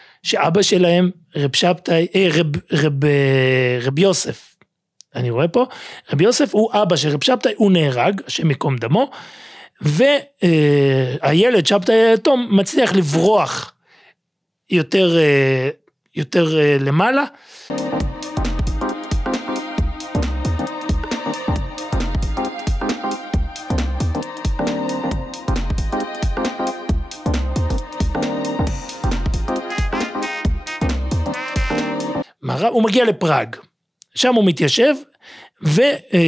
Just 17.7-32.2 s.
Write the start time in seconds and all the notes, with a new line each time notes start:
Already playing: D#3 G3 A#3 C4 D4 D#4 C5 D5 A#5
17.78 open hi-hat
17.92 D#3 G3 A#3 C4 D4
18.00 F1, kick, closed hi-hat
18.23 open hi-hat
18.32 G#4
18.37 F1 G#3 C4 D#4 F4 G4, closed hi-hat
18.45 snare, closed hi-hat
18.59 kick
18.67 G#1 F5, open hi-hat
18.81 G#3 C4 D#4 F4 G4 G5, closed hi-hat
18.89 closed hi-hat
19.04 closed hi-hat
19.11 kick, open hi-hat
19.26 G#3 C4 D#4 F4 G4, cross-stick
19.34 snare, closed hi-hat
19.48 G#3 C4 D#4 F4 G4
19.56 open hi-hat
19.78 C2, kick, closed hi-hat
20.00 C5, open hi-hat
20.15 C2 D#3 G3 A#3 C4 D4, closed hi-hat
20.20 A#5, snare, closed hi-hat
20.38 D5
20.45 D#2, open hi-hat
20.59 D#3 G3 A#3 C4 D4, closed hi-hat
20.67 closed hi-hat
20.81 closed hi-hat
20.89 C2, kick, open hi-hat
21.04 cross-stick
21.11 snare, closed hi-hat
21.26 D#3 G3 A#3 C4 D4
21.34 open hi-hat
21.48 C2 D#3 G3 A#3 C4 D4
21.56 F1, kick, closed hi-hat
21.63 G#4
21.77 F5, open hi-hat
21.92 F1 G#3 C4 D#4 F4 G4, closed hi-hat
22.00 snare, closed hi-hat
22.15 kick
22.22 G#1, open hi-hat
22.32 G5
22.37 G#3 C4 D#4 F4 G4, closed hi-hat
22.45 closed hi-hat
22.59 closed hi-hat
22.67 kick, open hi-hat
22.81 G#3 C4 D#4 F4 G4, cross-stick
22.89 snare, closed hi-hat
23.03 G#3 C4 D#4 F4 G4
23.11 open hi-hat
23.34 C2, kick, closed hi-hat
23.51 D5
23.56 open hi-hat
23.64 C5
23.70 C2 D#3 G3 A#3 C4 D4, closed hi-hat
23.78 snare, closed hi-hat
24.00 D#2, open hi-hat
24.15 D#3 G3 A#3 C4 D4 A#5, closed hi-hat
24.23 closed hi-hat
24.37 closed hi-hat
24.45 kick, open hi-hat
24.59 D#3 G3 A#3 C4 D4, cross-stick
24.67 snare, closed hi-hat
24.89 open hi-hat
25.03 D#3 G3 A#3 C4 D4
25.11 F1 F4, kick, closed hi-hat
25.34 open hi-hat
25.46 F1 G#3 C4 D#4 F4 G4 G#4 D#5 G5, closed hi-hat
25.56 snare, closed hi-hat
25.70 kick
25.78 G#1, open hi-hat
25.92 G#3 C4 D#4 F4 G4, closed hi-hat
26.00 closed hi-hat
26.15 closed hi-hat
26.22 kick, open hi-hat
26.37 G#3 C4 D#4 F4 G4, cross-stick
26.45 snare, closed hi-hat
26.59 G#3 C4 D#4 F4 G4
26.67 open hi-hat
26.89 C2 D#4, kick, closed hi-hat
27.11 C5, open hi-hat
27.26 C2 D#3 G3 A#3 C4 D4, closed hi-hat
27.34 snare, closed hi-hat
27.48 D5
27.56 D#2 A#5, open hi-hat
27.70 D#3 G3 A#3 C4 D4, kick, open hi-hat
27.78 closed hi-hat
27.92 closed hi-hat
28.00 C2, kick, open hi-hat
28.15 D#3 G3 A#3 C4 D4, cross-stick
28.23 snare, closed hi-hat
28.45 open hi-hat
28.59 C2 D#3 G3 A#3 C4 D4
28.67 F1 F4, kick, closed hi-hat, crash
28.86 G#4, open hi-hat
29.04 F1 G#3 C4 D#4 F4 G4 G5, closed hi-hat
29.11 snare, closed hi-hat
29.23 D#5, kick
29.34 G#1, open hi-hat
29.48 G#3 C4 D#4 F4 G4, closed hi-hat
29.56 closed hi-hat
29.70 G#4, closed hi-hat
29.78 kick, open hi-hat
29.92 G#3 C4 D#4 F4 G4, cross-stick
30.00 snare, closed hi-hat
30.15 G#3 C4 D#4 F4 G4
30.23 D#4, open hi-hat
30.45 C2 D#4, kick, closed hi-hat
30.63 D#4 C5, open hi-hat
30.81 C2 D#3 G3 A#3 C4 D4 D#4 D5, closed hi-hat
30.89 snare, closed hi-hat
31.04 A#5
31.11 D#2, open hi-hat
31.26 D#3 G3 A#3 C4 D4, closed hi-hat
31.34 C4, closed hi-hat
31.48 closed hi-hat
31.56 C4, kick, open hi-hat
31.70 D#3 G3 A#3 C4 D4, cross-stick
31.78 snare, closed hi-hat
32.00 open hi-hat
32.15 D#3 G3 A#3 C4 D4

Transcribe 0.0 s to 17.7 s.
שאבא שלהם, רב שבתאי, אה, רב, רב, אה, רב יוסף, אני רואה פה, רבי יוסף הוא אבא של רב שבתאי, הוא נהרג, השם ייקום דמו, והילד שבתאי היתום מצליח לברוח יותר, אה, יותר אה, למעלה,